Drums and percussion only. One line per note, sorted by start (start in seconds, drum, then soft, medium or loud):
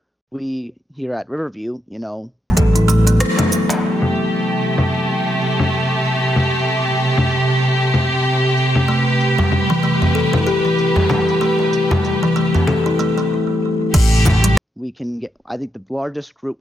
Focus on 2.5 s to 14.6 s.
2.57 kick loud
2.57 closed hi-hat medium
2.57 darbuka ka medium
2.57 low conga medium
2.57 shaker soft
2.76 closed hi-hat soft
2.76 shaker soft
2.89 shaker medium
3.07 closed hi-hat soft
3.07 shaker soft
3.20 cross-stick loud
3.20 closed hi-hat medium
3.20 shaker soft
3.37 closed hi-hat soft
3.37 darbuka ka medium
3.37 low conga medium
3.52 shaker medium
3.69 closed hi-hat soft
3.69 darbuka tek medium
3.69 shaker soft
3.84 shaker soft
4.02 low conga medium
4.15 shaker medium
4.34 shaker soft
4.47 shaker soft
4.65 shaker soft
4.78 low conga medium
4.78 shaker medium
4.97 shaker soft
5.10 shaker soft
5.41 shaker medium
5.60 low conga medium
5.60 shaker soft
5.73 shaker soft
6.05 shaker medium
6.23 shaker soft
6.36 low conga medium
6.36 shaker soft
6.68 shaker medium
6.86 shaker soft
6.99 shaker soft
7.18 low conga medium
7.18 shaker soft
7.31 shaker medium
7.49 shaker soft
7.63 shaker soft
7.81 shaker soft
7.94 low conga medium
7.94 shaker medium
8.12 shaker soft
8.25 shaker soft
8.57 shaker medium
8.75 low conga medium
8.75 shaker soft
8.89 shaker soft
9.20 shaker medium
9.39 darbuka dum medium
9.39 shaker soft
9.52 low conga medium
9.52 shaker soft
9.70 shaker soft
9.84 shaker medium
10.02 darbuka dum medium
10.02 shaker soft
10.15 shaker soft
10.33 darbuka tek soft
10.33 low conga medium
10.47 shaker medium
10.65 shaker soft
10.78 shaker soft
10.96 darbuka dum medium
11.09 darbuka ka medium
11.09 darbuka tek medium
11.09 low conga medium
11.09 shaker medium
11.28 shaker soft
11.41 shaker soft
11.59 darbuka tek soft
11.73 shaker medium
11.91 darbuka ka soft
11.91 darbuka dum medium
11.91 low conga medium
11.91 shaker soft
12.04 darbuka ka soft
12.04 shaker soft
12.23 shaker soft
12.36 shaker medium
12.55 darbuka dum medium
12.55 shaker soft
12.67 darbuka ka medium
12.67 low conga medium
12.67 shaker soft
12.86 shaker soft
12.99 shaker medium
13.18 shaker soft
13.94 kick loud
13.94 closed hi-hat soft
13.94 crash loud
13.94 shaker soft
14.25 low conga medium
14.25 darbuka dum medium
14.25 shaker medium
14.44 closed hi-hat medium
14.44 shaker soft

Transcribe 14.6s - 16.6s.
we can get. I think the largest group